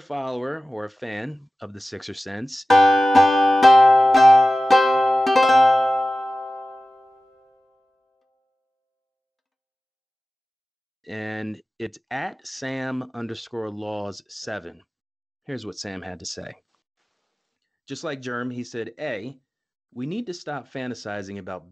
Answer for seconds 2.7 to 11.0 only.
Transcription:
2.70 3.14 D4 medium
2.70 3.15 G4 medium
2.70 3.15 B4 medium
2.70 3.16 G5 medium
3.15 3.62 D4 medium
3.15 3.63 G4 medium
3.15 3.63 B4 medium
3.15 3.63 G5 medium
3.63 4.14 G4 medium
3.63 4.15 C5 medium
3.63 4.16 E5 medium
3.63 4.16 G5 medium
4.14 4.70 G4 medium
4.14 4.71 C5 medium
4.14 4.72 E5 medium
4.14 4.72 G5 medium
4.70 5.27 G4 medium
4.70 5.26 C5 medium
4.70 5.42 E5 medium
4.70 5.48 G5 medium
5.27 5.35 G4 medium
5.36 9.38 C5 medium
5.43 9.45 E5 medium
5.49 9.51 G5 medium

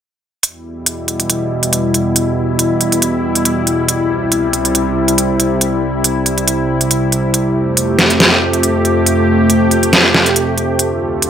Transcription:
0.43 3.85 E2 medium
0.43 3.85 B2 medium
0.43 7.30 G3 medium
0.43 7.30 E4 medium
0.43 closed hi-hat medium
0.86 closed hi-hat medium
1.08 closed hi-hat soft
1.20 closed hi-hat medium
1.30 closed hi-hat medium
1.63 closed hi-hat medium
1.73 closed hi-hat medium
1.94 closed hi-hat soft
2.16 closed hi-hat medium
2.59 closed hi-hat medium
2.81 closed hi-hat soft
2.92 closed hi-hat soft
3.02 closed hi-hat medium
3.35 closed hi-hat medium
3.45 closed hi-hat medium
3.67 closed hi-hat soft
3.88 7.30 C2 medium
3.88 10.75 C3 medium
3.88 closed hi-hat medium
4.32 closed hi-hat medium
4.53 closed hi-hat soft
4.65 closed hi-hat soft
4.75 closed hi-hat medium
5.08 closed hi-hat medium
5.18 closed hi-hat medium
5.40 closed hi-hat medium
5.61 closed hi-hat medium
6.04 closed hi-hat medium
6.26 closed hi-hat soft
6.38 closed hi-hat soft
6.48 closed hi-hat medium
6.81 closed hi-hat soft
6.91 closed hi-hat medium
7.12 closed hi-hat soft
7.34 10.76 F2 medium
7.34 10.76 A3 medium
7.34 10.76 G4 medium
7.34 closed hi-hat medium
7.77 closed hi-hat medium
7.99 snare medium
7.99 closed hi-hat soft
8.10 closed hi-hat soft
8.20 snare loud
8.20 closed hi-hat medium
8.53 closed hi-hat soft
8.63 closed hi-hat medium
8.85 closed hi-hat soft
9.06 closed hi-hat medium
9.50 closed hi-hat medium
9.71 closed hi-hat soft
9.83 closed hi-hat soft
9.93 snare loud
9.93 closed hi-hat medium
10.14 snare medium
10.26 closed hi-hat soft
10.36 closed hi-hat medium
10.58 closed hi-hat soft
10.79 11.29 D2 medium
10.79 11.29 D3 medium
10.79 11.29 A3 medium
10.79 11.29 F4 medium
10.79 closed hi-hat medium
11.22 closed hi-hat medium

